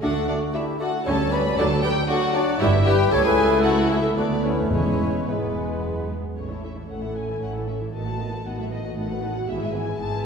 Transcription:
0.02 D2 A3 D4 F#4 A4 D5 F#5
0.28 A3 D4 F#4 D5
0.53 A3 E4 G4 D5 E5
0.79 A3 F#4 A4 D5 F#5
1.04 D2 G3 C#4 A4 C#5 A5
1.31 G3 B4 C#5 D5 B5
1.57 D2 F#3 D4 A4 D5 A5
1.82 F#3 G4 B4 D5 G5
2.07 F#3 D4 F#4 A4 D5 F#5
2.32 F#3 D4 F#4 D5
2.58 G1 G2 G3 E4 G4 E5
2.62 B4
2.84 G3 G4 B4 G5
3.10 C#2 A3 E4 A4 C#5 A5
3.23 G#4 B4 G#5
3.62 F#4 A4 F#5
3.90 E4 G#4 E5
4.16 D2 A3 B3 D4 F#4 B4 D5
4.42 C#4 E4 C#5
4.69 E1 E2 G#3 B3 C#4 E4 B4 C#5
5.26 G#2 G#3 B3 E4 B4
5.54 E2
5.82 F#2
6.09 G#2
6.35 A1 A2 A3 C#4 E4 C#5
6.50 E3 E4 A4 E5
6.63 A3 C#4 E4 C#5 E5
6.76 E3 E4 A4 E5
6.88 A1 A2 A3 C#4 E4 A4 C#5 F#5
7.02 E3 E4 A4 E5
7.15 A3 C#4 E4 C#5 G#5
7.29 E3 E4 A4 E5
7.40 A1 A2 A3 C#4 E4 C#5 F#5
7.54 E3 E4 A4 E5
7.67 A3 C#4 E4 C#5 E5
7.80 E3 E4 A4 E5
7.92 A1 A2 D#3 B3 F#4 A4 D#5 A5
8.05 F#3 A3 B4 F#5
8.18 D#3 B3 E4 A4 D#5
8.32 F#3 A3 B4 F#5
8.44 A1 A2 D#3 B3 F#4 A4 D#5 F#5
8.57 F#3 A3 B4 E5 F#5
8.70 D#3 B3 A4 D#5
8.84 F#3 A3 B4 F#5
8.95 A1 A2 D#3 B3 A4 D#5 F#5
9.10 F#3 A3 B4 F#5
9.22 D#3 B3 A4 D#5
9.34 F#3 A3 B4 F#5
9.48 G#1 G#2 E3 B3 G#4 E5
9.61 G#3 E4 B4 G#5
9.73 E3 B3 G#4 E5 G#5
9.87 G#3 E4 B4 G#5
9.98 G#1 G#2 E3 B3 G#4 E5 A5
10.12 G#3 E4 B4 G#5

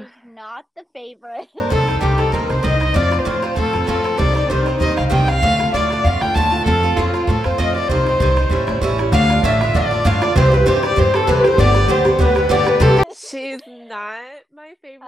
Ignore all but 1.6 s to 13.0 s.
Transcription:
Already playing: A#3 D4 C5
1.60 D3
1.70 C2 G2 D#3 C4 D#4 A4, bodhran
1.87 D#3 C4 D#4 A4, bodhran
1.96 bodhran
2.01 C2 G2 D#3 C4 D#4 G4, bodhran
2.18 D#3 C4 D#4 A4, bodhran
2.32 D#2 G2 D#3 C4 D#4 A#4, bodhran
2.49 C2 D#3 C4 D#4 C5, bodhran
2.63 C2 G2 D#3 C4 D#4 D#5, bodhran
2.73 bodhran
2.80 D#3 C4 D#4, bodhran
2.94 F2 A2 F3 C4 F4 D5, bodhran
3.11 F3 C4 F4, bodhran
3.19 C5, bodhran
3.25 F2 A2 F3 C4 F4 C5, bodhran
3.42 F3 C4 F4, bodhran
3.56 A2 F3 C4 F4 A4, bodhran
3.73 F2 F3 C4 F4, bodhran
3.81 bodhran
3.87 F2 A2 F3 C4 F4 A4, bodhran
3.97 bodhran
4.04 F3 C4 F4, bodhran
4.18 C2 G2 D#3 C4 D#4 D5, bodhran
4.35 D#3 C4 D#4 D5, bodhran
4.49 C2 G2 D#3 C4 D#4 C5, bodhran
4.66 D#3 C4 D#4, bodhran
4.80 D#2 G2 D#3 C4 D#4 D#5, bodhran
4.97 C2 D#3 C4 D#4 F5, bodhran
5.10 C2 G2 D#3 C4 D#4 G5, bodhran
5.21 bodhran
5.27 D#3 C4 D#4 F5, bodhran
5.42 D2 A2 D3 A3 F4, bodhran
5.59 D3 A3 F4, bodhran
5.67 bodhran
5.73 D2 A2 D3 A3 F4 D5, bodhran
5.90 D3 A3 F4, bodhran
6.04 F2 A2 D3 A3 F4 F5, bodhran
6.21 D2 D3 A3 F4 G5, bodhran
6.34 D#2 A2 D3 A3 F4 A5, bodhran
6.44 bodhran
6.52 D3 A3 F4
6.65 F2 A2 F3 C4 F4 A4, bodhran
6.83 F3 C4 F4
6.90 bodhran
6.96 F2 A2 F3 C4 F4, bodhran
7.14 F3 C4 F4, bodhran
7.27 A2 F3 C4 F4 A4, bodhran
7.44 F2 F3 C4 F4 C5, bodhran
7.58 F2 A2 F3 C4 F4 D#5, bodhran
7.75 F3 C4 F4 D5
7.88 C2 G2 D#3 C4 D#4 C5, bodhran
8.06 D#3 C4 D#4, bodhran
8.14 bodhran
8.20 C2 G2 D#3 C4 D#4, bodhran
8.36 D#3 C4 D#4, bodhran
8.50 A1 A2 G3 C#4 E4, bodhran
8.67 A1 G3 C#4 E4, bodhran
8.81 A1 A2 G3 C#4 E4, bodhran
8.91 bodhran
8.98 G3 C#4 E4, bodhran
9.12 D2 A2 D3 D4 F4 F5, bodhran
9.30 D3 D4 F4, bodhran
9.43 A1 A2 D3 D4 F4 E5, bodhran
9.61 D3 D4 F4 E5, bodhran
9.74 A1 A2 D3 D4 F4 D5, bodhran
9.86 D5
9.91 D3 D4 F4
9.96 D5
10.05 G2 A2 D3 D4 F4 F5, bodhran
10.21 D3 D4 F4 D5, bodhran
10.36 C2 G2 E3 C4 G4 C5, bodhran
10.52 E3 C4 G4 B4
10.66 G2 E3 C4 G4 C5, bodhran
10.83 E3 C4 G4 D5, bodhran
10.96 G2 E3 C4 G4 C5, bodhran
11.14 E3 C4 G4 A4, bodhran
11.27 C2 G2 E3 C4 G4 B4, bodhran
11.44 E3 C4 G4 C5, bodhran
11.58 G1 A2 D3 B3 G4 D5, bodhran
11.74 D3 B3 G4, bodhran
11.88 D2 A2 D3 B3 G4 C5, bodhran
12.05 D3 B3 G4, bodhran
12.19 D2 A2 D3 B3 G4 B4, bodhran
12.35 D3 B3 G4, bodhran
12.49 G1 A2 D3 B3 G4 D5, bodhran
12.65 D3 B3 G4 B4, bodhran
12.80 C2 G2 E3 C4 G4 A4, bodhran
12.97 C4 G4, bodhran

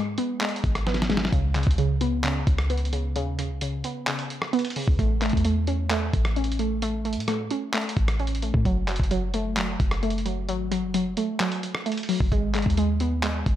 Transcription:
Already playing: G#2 G#3 B3
0.18 B3, closed hi-hat
0.41 G#3, clap, closed hi-hat
0.49 closed hi-hat
0.56 closed hi-hat
0.64 G#1, kick, closed hi-hat
0.75 cross-stick, closed hi-hat
0.87 B3, snare, closed hi-hat
0.94 snare, closed hi-hat
1.02 snare, closed hi-hat
1.10 G#3, snare, closed hi-hat
1.17 snare
1.25 snare
1.32 C#2 C#3, kick, closed hi-hat
1.55 C#3, clap, closed hi-hat
1.63 C#2, kick, closed hi-hat
1.71 closed hi-hat
1.78 C#3, closed hi-hat
2.01 B3, closed hi-hat
2.24 C#3, clap, closed hi-hat
2.47 C#2, kick, closed hi-hat
2.58 cross-stick, closed hi-hat
2.70 B3, closed hi-hat
2.78 closed hi-hat
2.85 closed hi-hat
2.93 C#3, closed hi-hat
3.16 D#2 C#3, closed hi-hat
3.39 C#3, closed hi-hat
3.50 C#2
3.61 C#3, closed hi-hat
3.84 B3, closed hi-hat
4.07 C#3, clap, closed hi-hat
4.19 closed hi-hat
4.30 closed hi-hat
4.42 cross-stick
4.53 B3, closed hi-hat
4.59 closed hi-hat
4.65 closed hi-hat
4.70 closed hi-hat
4.76 C#3, open hi-hat
4.88 C#2, kick
4.99 A1 A3, kick, closed hi-hat
5.22 A3, clap, closed hi-hat
5.29 E2, kick, closed hi-hat
5.37 closed hi-hat
5.45 A3, closed hi-hat
5.67 C#4, closed hi-hat
5.90 A3, clap, closed hi-hat
6.13 A1, kick, closed hi-hat
6.25 cross-stick, closed hi-hat
6.36 C#4, closed hi-hat
6.44 closed hi-hat
6.52 closed hi-hat
6.59 A3, closed hi-hat
6.82 A3, closed hi-hat
7.05 A3, closed hi-hat
7.13 A2, closed hi-hat
7.20 closed hi-hat
7.28 A3, cross-stick, closed hi-hat
7.51 C#4, closed hi-hat
7.74 A3, clap, closed hi-hat
7.81 closed hi-hat
7.89 closed hi-hat
7.97 A1, kick, closed hi-hat
8.08 cross-stick, closed hi-hat
8.20 C#4, closed hi-hat
8.27 closed hi-hat
8.35 closed hi-hat
8.42 A3, closed hi-hat
8.54 A2, kick
8.65 F#1 F#3, kick, closed hi-hat
8.88 F#3, clap, closed hi-hat
8.96 F#1, kick, closed hi-hat
9.03 closed hi-hat
9.11 F#3, closed hi-hat
9.34 A3, closed hi-hat
9.57 F#3, clap, closed hi-hat
9.80 F#1, kick, closed hi-hat
9.91 cross-stick, closed hi-hat
10.03 A3, closed hi-hat
10.10 closed hi-hat
10.18 closed hi-hat
10.26 F#3, closed hi-hat
10.49 G#1 F#3, closed hi-hat
10.72 F#3, closed hi-hat
10.83 F#1
10.94 F#3, closed hi-hat
11.17 A3, closed hi-hat
11.40 F#3, clap, closed hi-hat
11.52 closed hi-hat
11.63 closed hi-hat
11.75 cross-stick
11.86 A3, closed hi-hat
11.92 closed hi-hat
11.97 closed hi-hat
12.03 closed hi-hat
12.09 F#3, open hi-hat
12.20 F#1, kick
12.32 G#1 G#3, kick, closed hi-hat
12.55 G#3, clap, closed hi-hat
12.62 D#2, kick, closed hi-hat
12.70 closed hi-hat
12.77 G#3, closed hi-hat
13.00 B3, closed hi-hat
13.23 G#3, clap, closed hi-hat
13.46 G#1, kick, closed hi-hat

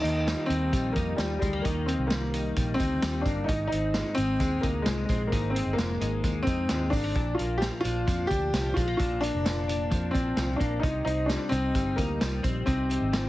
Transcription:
Already playing: D#3 D#4
0.01 D#2 A#3 D#4, closed hi-hat
0.27 G3, snare, closed hi-hat, tambourine
0.46 D#2 C4 D#4, closed hi-hat
0.50 tambourine
0.72 A#1 G3, kick, closed hi-hat, tambourine
0.93 F2 A#3 D#4, kick, closed hi-hat
0.98 tambourine
1.16 D#2 G3, snare, closed hi-hat, tambourine
1.39 D2 G3 G#3, kick, closed hi-hat, tambourine
1.53 A#3
1.62 D#2 D#3 A#3 D#4, kick, closed hi-hat, tambourine
1.86 A#3 C4, closed hi-hat, tambourine
1.98 C2
2.07 G3 A#3, snare, closed hi-hat, tambourine
2.34 D#4, closed hi-hat, tambourine
2.56 A#1 G3, kick, closed hi-hat, tambourine
2.74 C4
2.79 D2 D#4, kick, closed hi-hat, tambourine
3.02 D#2 G3, snare, closed hi-hat, tambourine
3.21 A#3 D4
3.26 G1, kick, closed hi-hat, tambourine
3.44 G#2 D#4
3.48 G#1 D#4, kick, closed hi-hat
3.67 C4 D#4
3.72 G#1, closed hi-hat, tambourine
3.94 G#3, snare, closed hi-hat, tambourine
4.15 G#1 C4 D#4, closed hi-hat, tambourine
4.40 D#2 G#3, kick, closed hi-hat, tambourine
4.61 D2 A#3 D#4, kick, closed hi-hat, tambourine
4.82 C2 G#3, snare, closed hi-hat, tambourine
4.86 G#3
5.05 G#3, tambourine
5.09 A#1 C4, kick, closed hi-hat
5.27 A#3
5.32 G#1 G#2 D#4, kick, closed hi-hat, tambourine
5.50 C4
5.55 C4, closed hi-hat
5.66 G1
5.73 A#3
5.78 G#3, snare, closed hi-hat, tambourine
6.01 G#1 D#4, closed hi-hat, tambourine
6.24 D#2 G#3, kick, closed hi-hat, tambourine
6.43 C4
6.47 F2 D#4, kick, closed hi-hat, tambourine
6.69 D#2 G#3, snare, closed hi-hat, tambourine
6.90 G#1 A#3 D4, kick, open hi-hat, tambourine
7.04 C4
7.15 A#1 A#2 D4, kick, closed hi-hat
7.35 A#3 F4
7.39 A#1, closed hi-hat, tambourine
7.58 F3 G4
7.62 snare, closed hi-hat, tambourine
7.81 A#1 D4 F4
7.85 closed hi-hat, tambourine
8.07 F2 F3, kick, closed hi-hat, tambourine
8.27 D2 D4 G4, kick, closed hi-hat, tambourine
8.53 C2 F3, snare, closed hi-hat, tambourine
8.74 A#1 G#3 F4, kick, closed hi-hat, tambourine
8.88 A#3
8.97 A#1 A#2 D4 F4, kick, closed hi-hat
9.21 A#3 D4, closed hi-hat, tambourine
9.34 F1
9.45 F3, snare, closed hi-hat, tambourine
9.68 D4, closed hi-hat, tambourine
9.90 F2 F3, kick, closed hi-hat, tambourine
10.11 A#1 C4 D4, kick, closed hi-hat
10.15 tambourine
10.37 C2 F3, snare, closed hi-hat, tambourine
10.56 A#1 A#3 D4
10.61 kick, closed hi-hat, tambourine
10.80 C2 C3 D#4, kick, closed hi-hat, tambourine
11.05 C2 C4 D#4, closed hi-hat
11.26 G3 D4, snare, closed hi-hat
11.30 tambourine
11.49 C2 C4 D#4, closed hi-hat, tambourine
11.74 G1 G3, kick, closed hi-hat, tambourine
11.96 D2 A#3 D#4, kick, closed hi-hat, tambourine
12.21 C2 G3, snare, closed hi-hat, tambourine
12.43 A#1 C4, kick, closed hi-hat, tambourine
12.66 C2 C3 C4 D#4, kick, closed hi-hat, tambourine
12.89 C4, closed hi-hat, tambourine
13.01 G#1
13.12 G3, snare, closed hi-hat, tambourine

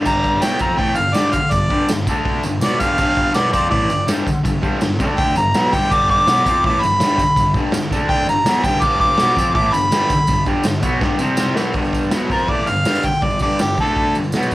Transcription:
0.05 G2 D3 G3 A#5, kick, crash, tambourine
0.24 kick, tambourine
0.41 B2 F#3 B3 G5, snare, open hi-hat, tambourine
0.59 F3 C4 F4 A#5, kick, tambourine
0.77 A2 E3 A3 G5, kick, open hi-hat
0.95 G2 D3 F5, tambourine
1.14 G2 D3 G3 D5, snare, tambourine
1.33 F5, kick, tambourine
1.51 G2 D3 D5, kick, open hi-hat, tambourine
1.70 G2 D3 G3, kick, tambourine
1.89 G2 D3, snare, open hi-hat, tambourine
2.07 D3 A3 D4, kick, tambourine
2.25 kick, open hi-hat
2.43 G2 D3, tambourine
2.61 B2 F#3 B3 D5, snare, open hi-hat, tambourine
2.79 G2 D3 G3 F5, kick, tambourine
2.97 G2 D3 G3, kick, tambourine, crash
3.16 kick, tambourine
3.33 B2 F#3 B3 D5, snare, open hi-hat, tambourine
3.52 F3 C4 F4 D5, kick, tambourine
3.69 A2 E3 A3 D5, kick, open hi-hat
3.89 G2 D3, tambourine
4.07 G2 D3 G3, snare, open hi-hat, tambourine
4.27 kick, tambourine
4.44 G2 D3, kick, open hi-hat, tambourine
4.61 G2 D3 G3, kick, tambourine
4.81 G2 D3, snare, open hi-hat, tambourine
4.99 D3 A3 D4, kick, tambourine
5.18 G5, kick, open hi-hat, tambourine
5.36 G2 D3 A#5, tambourine
5.54 B2 F#3 B3, snare, open hi-hat, tambourine
5.73 G2 D3 G3 G5, kick, tambourine
5.91 G2 D3 G3 D6, kick, crash, tambourine
6.09 D6, kick, tambourine
6.27 B2 F#3 B3, snare, open hi-hat, tambourine
6.46 F3 C4 F4, kick, tambourine
6.64 A2 E3 A3 D6, kick, open hi-hat
6.82 G2 D3 B5, tambourine
7.00 G2 D3 G3, snare, open hi-hat, tambourine
7.18 kick, tambourine
7.36 G2 D3, kick, open hi-hat, tambourine
7.54 G2 D3 G3, kick, tambourine
7.72 G2 D3, snare, open hi-hat, tambourine
7.91 D3 A3 D4, kick, tambourine
8.09 G5, kick, open hi-hat
8.28 G2 D3 A#5, tambourine
8.46 B2 F#3 B3, snare, open hi-hat, tambourine
8.64 G2 D3 G3 G5, kick, tambourine
8.82 G2 D3 G3 D6, kick, tambourine, crash
9.00 D6, kick, tambourine
9.18 B2 F#3 B3, snare, open hi-hat, tambourine
9.36 F3 C4 F4, kick, tambourine
9.54 A2 E3 A3 D6, kick, open hi-hat
9.73 G2 D3 B5, tambourine
9.91 G2 D3 G3, snare, open hi-hat, tambourine
10.10 kick, tambourine
10.27 G2 D3, kick, open hi-hat, tambourine
10.46 G2 D3 G3, kick, tambourine
10.63 G2 D3, snare, open hi-hat, tambourine
10.82 B2 F#3 B3, kick, tambourine
11.00 G2 D3 G3, kick, snare, tambourine
11.19 C3 G3 C4, tambourine
11.37 snare, tambourine
11.55 B2 F#3 B3, snare, tambourine
11.73 G2 D3 G3, kick, open hi-hat, tambourine
11.85 tambourine
11.93 kick, tambourine
12.03 tambourine
12.11 B2 F#3 B3, snare, open hi-hat, tambourine
12.30 F3 C4 F4 A#4, kick, tambourine
12.39 tambourine
12.48 A2 E3 A3 D5, kick, open hi-hat
12.67 G2 D3 F5, tambourine
12.85 G2 D3 G3, snare, open hi-hat, tambourine
12.95 tambourine
13.03 G5, kick, tambourine
13.12 tambourine
13.21 G2 D3 D5, kick, open hi-hat, tambourine
13.30 tambourine
13.39 G2 D3 G3 D5, kick, tambourine
13.50 tambourine
13.59 G2 D3 G4, snare, open hi-hat, tambourine
13.78 D3 A3 D4 A4, kick, tambourine
13.87 tambourine
13.96 kick, open hi-hat
14.15 G2 D3, tambourine
14.24 tambourine
14.32 B2, snare, open hi-hat, tambourine
14.36 F#3 B3
14.43 tambourine

